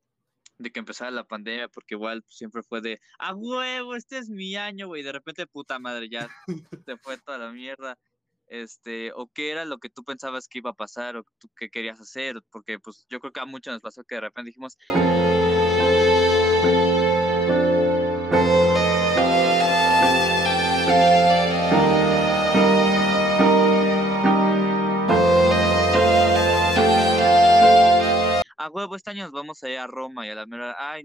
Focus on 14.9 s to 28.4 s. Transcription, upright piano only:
X:1
M:4/4
L:1/8
Q:1/4=71
K:Fmix
V:1 name="Upright piano"
[F,CA]2 [F,Cc]2 [F,CA]2 [F,CD]2 | [F,CA]2 [F,CG]2 [F,CG]2 [F,CA]2 | [G,EB]2 [G,EB]2 [G,EB]2 [G,EG]2 | [A,Fc]2 [A,Fc]2 [A,FG]2 [A,Fc]2 |]
V:2 name="Upright piano" clef=bass
[F,,,F,,]8 | [F,,,F,,]8 | [E,,E,]8 | [F,,,F,,]8 |]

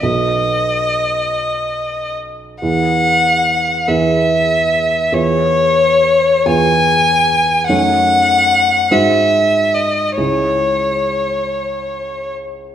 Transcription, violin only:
X:1
M:6/8
L:1/8
Q:3/8=47
K:C#m
V:1 name="Violin"
d4- d z | f3 e3 | c3 g3 | f3 e2 d |
c4- c z |]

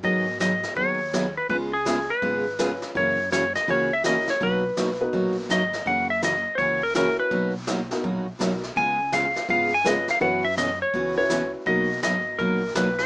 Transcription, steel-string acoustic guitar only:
X:1
M:4/4
L:1/16
Q:"Swing" 1/4=165
K:B
V:1 name="Steel-string acoustic guitar"
[D,F,B,DG]2 z2 [D,F,B,DG] z3 [D,F,B,DG]2 z2 [D,F,B,DG] z3 | [C,G,B,^EG]2 z2 [C,G,B,EG] z3 [C,G,B,EG]2 z2 [C,G,B,EG] z3 | [C,E,A,CF]2 z2 [C,E,A,CF] z3 [C,E,A,CF]2 z2 [C,E,A,CF] z3 | [B,,F,A,DF]2 z2 [B,,F,A,DF] z3 [B,,F,A,DF]2 z2 [B,,F,A,DF] z3 |
[C,E,A,CF]2 z2 [C,E,A,CF] z3 [C,E,A,CF]2 z2 [C,E,A,CF] z3 | [B,,F,A,DF]2 z2 [B,,F,A,DF] z3 [B,,F,A,DF]2 z2 [B,,F,A,DF] z3 | [C,G,B,^EG]2 z2 [C,G,B,EG] z3 [C,G,B,EG]2 z2 [C,G,B,EG] z3 | [B,,E,B,CF]2 z2 [B,,E,B,CF] z3 [B,,E,B,CF]2 z2 [B,,E,B,CF] z3 |
[B,,F,A,DF]2 z2 [B,,F,A,DF] z3 [B,,F,A,DF]2 z2 [B,,F,A,DF] z3 |]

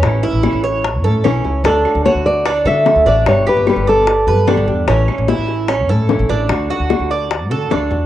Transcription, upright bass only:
X:1
M:4/4
L:1/16
Q:1/4=148
K:D
V:1 name="Upright bass" clef=bass
A,,,2 z A,,,2 A,,,4- A,,, A,,2 B,,,2 C,,2 | D,,2 z D,,2 D,,4- D,, D,3 D,, A,,,2 | G,,,2 z G,,,2 G,,,4- G,,, G,,3 G,,, E,,2 | A,,,2 z A,,,2 A,,,4- A,,, A,,3 A,,, A,,,2 |
D,,2 z D,,2 D,,4- D,, D,2 D,,2 E,,2 |]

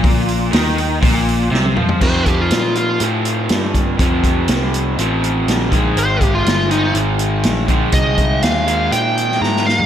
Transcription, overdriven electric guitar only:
X:1
M:4/4
L:1/8
Q:1/4=122
K:F
V:1 name="Overdriven electric guitar" clef=bass
B,,2 _E,2 B,,2 C, F, | [F,,C,F,]4 [F,,C,F,]4 | [F,,C,F,]4 [F,,C,F,]3 [_A,,_E,_A,]- | [_A,,_E,_A,]3 [A,,E,A,]4 [A,,E,A,]- |
[_A,,_E,_A,]3 [A,,E,A,]4 z |]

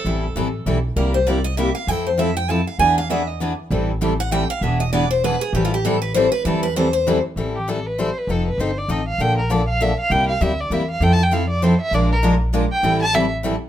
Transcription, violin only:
X:1
M:3/4
L:1/8
Q:"Swing" 1/4=197
K:Am
V:1 name="Violin"
z6 | z6 | z6 | z6 |
z6 | z6 | z6 | z6 |
z G A B c B | A B c d _e f | g _B d f e f | g f e d e f |
(3g a g f d c e | d _B z3 g- | g a e z3 |]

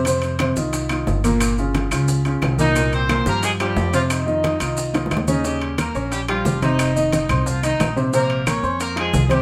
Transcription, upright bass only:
X:1
M:4/4
L:1/8
Q:1/4=178
K:Ebmix
V:1 name="Upright bass" clef=bass
F,,3 C,,3 G,,,2- | G,,,3 D,,3 C,,2- | C,,3 G,,3 F,,2- | F,,3 C,,3 E,,2- |
E,,3 B,,,3 F,,,2- | F,,,3 C,,3 B,,,2- | B,,,3 F,,3 C,,2 |]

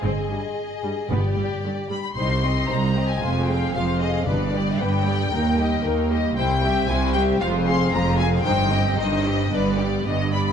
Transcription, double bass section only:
X:1
M:4/4
L:1/8
Q:1/4=114
K:Cm
V:1 name="Double bass section" clef=bass
G,,, z3 G,,, z3 | C,,2 C,,2 F,,,2 F,,,2 | G,,,2 G,,,2 E,,2 E,,2 | C,,2 C,,2 F,,,2 F,,,2 |
G,,,2 G,,,2 G,,,2 G,,,2 |]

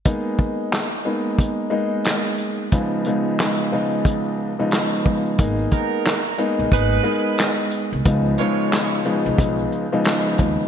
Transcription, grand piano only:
X:1
M:4/4
L:1/16
Q:"Swing 16ths" 1/4=90
K:G#dor
V:1 name="Grand piano"
[G,A,B,D]4- [G,A,B,D] z [G,A,B,D]4 [G,A,B,D]6 | [C,,E,G,B,D]2 [C,,E,G,B,D]4 [C,,E,G,B,D]4- [C,,E,G,B,D] [C,,E,G,B,D]3 [C,,E,G,B,D]2 | [G,A,B,D]4- [G,A,B,D] z [G,A,B,D]4 [G,B,DA]6 | [C,,E,G,B,D]2 [C,,E,G,B,D]4 [C,,E,G,B,D]4- [C,,E,G,B,D] [C,,E,G,B,D]3 [C,,E,G,B,D]2 |]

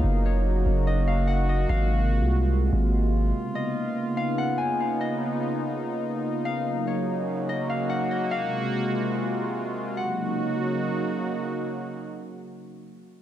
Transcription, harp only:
X:1
M:4/4
L:1/8
Q:1/4=145
K:F#
V:1 name="Harp"
z c z2 d e f d | e8 | z d z2 e f g e | d6- d e |
z c z2 d e f d | e8 | f6 z2 | z8 |]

